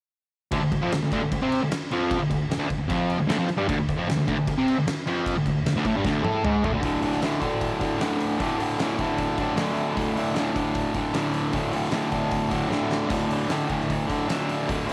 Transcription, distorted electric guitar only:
0.51 D2 D3
0.61 D2
0.72 D2
0.81 F2 F3
0.93 D2
1.03 D2
1.12 D2 D3
1.22 D2
1.32 D2
1.42 C3 C4
1.62 D2
1.71 muted distorted electric guitar stroke
1.91 F2 F3
2.19 D2
2.30 D2
2.50 D2
2.58 D2 D3
2.69 D2
2.78 D2
2.88 F2 F3
3.19 D2
3.27 D2 D3
3.38 F2 F3
3.49 muted distorted electric guitar stroke
3.57 G2 G3
3.68 D2 D3
3.78 D2
3.89 D2
3.97 F2 F3
4.08 D2
4.18 D2
4.27 D2 D3
4.37 D2
4.48 D2
4.57 C3 C4
4.77 D2
4.87 muted distorted electric guitar stroke
5.06 F2 F3
5.36 D2
5.47 D2
5.66 D2
5.76 D2 D3
5.86 A2 A3
5.96 G2 G3
6.05 D2 D3
6.23 A2 A3
6.44 G#2 G#3
6.64 A2 A3
6.73 D2 D3
6.81 D2 A2 D3
7.01 A2 D3
7.22 D2 A2 D3
7.41 A2 D3
7.80 A2 D3
7.99 D2 A2 D3
8.38 D2 A2 D3
8.59 A2 D3
8.79 D2 A2 D3
8.99 A2 D3
9.38 A2 D3
9.56 D2 A2 D3
9.95 D2 A2 D3
10.15 A2 D3
10.35 D2 A2 D3
10.55 A2 D3
10.95 A2 D3
11.14 D2 A2 D3
11.53 D2 A2 D3
11.72 A2 D3
11.92 D2 A2 D3
12.12 A2 D3
12.50 A2 D3
12.69 D2 A2
12.73 D3
13.08 D2 A2 D3
13.29 A2 D3
13.49 D2 A2 D3
13.69 A2 D3
14.07 A2 D3
14.28 D2 A2 D3
14.68 D2 A2 D3
14.87 D3

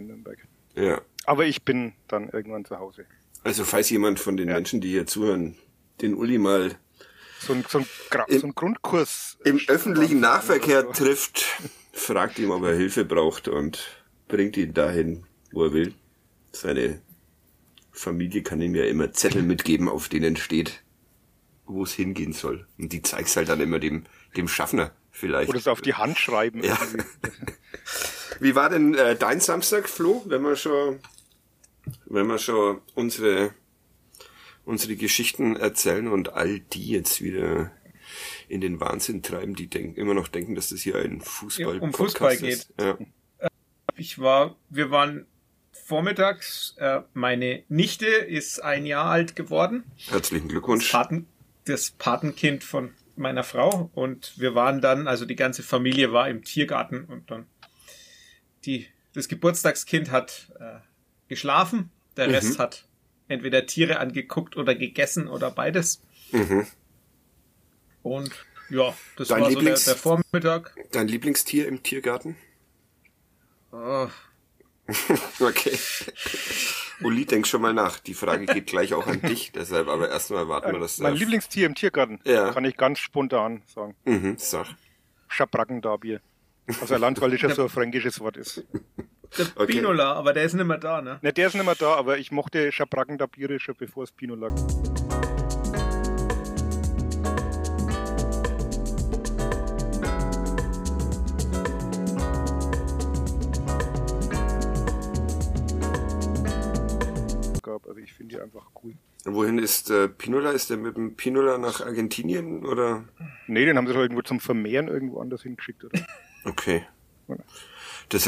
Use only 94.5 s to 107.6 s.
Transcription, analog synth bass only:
Already playing: C#2
95.11 C#2
95.23 G#1
95.76 G#1
96.57 D#2
97.91 A1
98.72 E1
99.25 E1
100.05 F#1
100.86 C#2
101.39 C#2
102.19 C#2
103.68 C#2
103.80 G#1
104.34 G#1
105.14 D#2
106.48 A1
107.28 E1

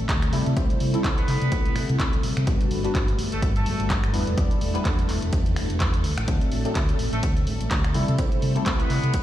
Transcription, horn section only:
1.18 B3 B4
3.32 A3 A4
3.56 A3 A4
7.13 A3 A4
8.80 B3 B4

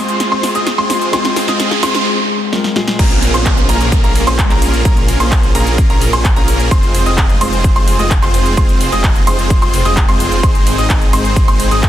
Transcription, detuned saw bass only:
2.99 A#1
3.34 A#1
3.69 A#1
4.04 A#1
4.27 A#1
4.50 A#1
4.85 A#1
5.20 A#1
5.55 A#1
5.90 A#1
6.13 A#1
6.36 A#1
6.71 F1
7.06 F1
7.41 F1
7.76 F1
7.99 F1
8.22 F1
8.57 F1
8.92 F1
9.27 F1
9.62 F1
9.85 F1
10.09 F1
10.43 G#1
10.78 G#1
11.13 G#1
11.48 G#1
11.71 G#1

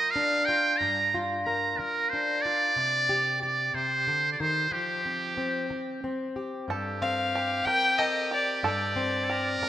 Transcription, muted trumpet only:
Already playing: D#5
0.11 F5
0.45 G5
0.77 A#5
1.45 A#5
1.77 A#4
2.10 C5
2.42 D5
3.42 D5
3.74 C5
4.33 D5
4.40 C5
4.73 G4
6.67 G4
9.24 A4
9.30 A#4

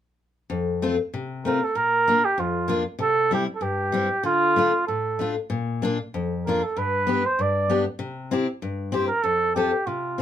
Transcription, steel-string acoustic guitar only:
0.50 F2
0.82 A3 C4 F4
1.14 C3
1.45 A3 C4 F4
1.75 A#2
2.08 A#3 D4 F4
2.38 F2
2.68 A#3 D4 F4
2.99 C3
3.31 G3 C4 E4
3.61 G2
3.92 G3 C4 E4
4.23 D3
4.56 A3 D4 F4
4.88 A2
5.19 A3 D4 F4
5.50 A#2
5.82 A#3 D4 F4
6.14 F2
6.47 A#3 D4 F4
6.76 G2
7.07 B3 D4 G4
7.39 G2
7.70 B3 D4 G4
7.99 C3
8.31 C4 E4 G4
8.62 G2
8.92 C4 E4 G4
9.24 F2
9.56 C4 F4 A4
9.87 C3
10.18 C4

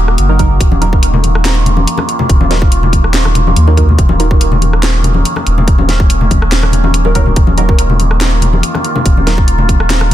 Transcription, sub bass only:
Already playing: D#1
0.18 F#1
0.60 D#1
2.29 D#1
3.56 D#2
3.98 D#1
5.46 D#1
6.31 D#1
7.04 D1
7.37 D#1
9.06 D#1

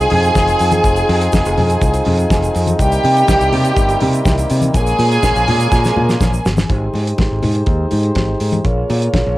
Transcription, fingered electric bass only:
0.12 F2
0.36 F1
0.60 F2
0.84 F1
1.09 F2
1.33 F1
1.46 F1
1.58 F2
1.82 C2
2.07 F2
2.31 F1
2.56 F2
2.80 C2
3.04 C3
3.28 C2
3.41 C2
3.53 C3
3.77 G1
4.02 C3
4.26 C2
4.51 C3
4.75 A#1
4.99 A#2
5.23 A#1
5.36 A#1
5.49 A#2
5.72 A#2
5.96 A#2
6.21 A#1
6.45 G1
6.70 G#1
6.94 G#2
7.19 G#1
7.31 G#1
7.44 G#2
7.67 D#2
7.92 G#2
8.16 G#1
8.41 G#2
8.65 A#1
8.90 A#2
9.14 A#1
9.27 A#1

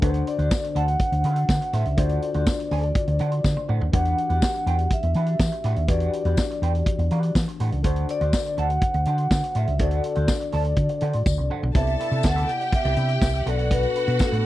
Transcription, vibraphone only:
0.28 D5
0.76 F#5
1.73 E5
1.98 D5
2.71 D5
3.95 F#5
4.93 E5
5.90 D5
8.11 D5
8.59 F#5
9.57 E5
9.81 D5
10.55 D5
11.77 E5
12.26 F#5
12.75 E5
13.49 D5
13.73 B4
14.22 A4

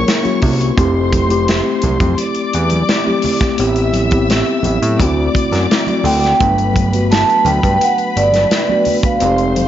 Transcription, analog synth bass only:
0.42 C2
0.78 F1
1.83 C2
2.00 F2
2.54 E2
3.59 A1
4.65 A1
4.82 A2
5.00 D2
5.52 F#2
6.04 D2
6.41 G1
7.46 D2
7.64 G2
8.16 G1
9.22 F1

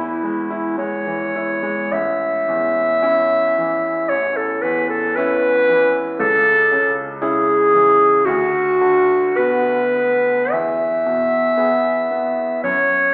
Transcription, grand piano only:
Already playing: E2 E4 B4 E5 B5
0.24 G#3
0.50 E4
0.78 G#3
1.06 E3
1.36 E4
1.63 G#3
1.92 A1
2.48 E2
3.02 C#4 E4
3.58 E3
4.11 A1
4.63 E2
5.17 C#4 E4
5.69 E3
6.20 C#2
6.72 C#3
7.22 C#4 E4
7.73 E3
8.27 D2
8.81 D3
9.39 B3 F#4
9.96 B3
10.52 E2
11.06 B2
11.57 B3 G#4
12.11 B3
12.64 F#2

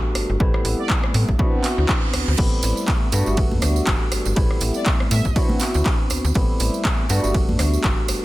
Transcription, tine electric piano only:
Already playing: G3 A3 B3 D4 F#4
0.39 G3 A3 B3 C4 E4
1.38 B3 C4 D4 E4 F#4
2.37 G3 A3 B3 C4 E4
3.12 G3 A3 B3 D4 F#4
4.35 G3 A3 B3 C4 E4
5.35 B3 C4 D4 E4 F#4
6.35 G3 A3 B3 C4 E4
7.09 G3 A3 B3 D4 F#4

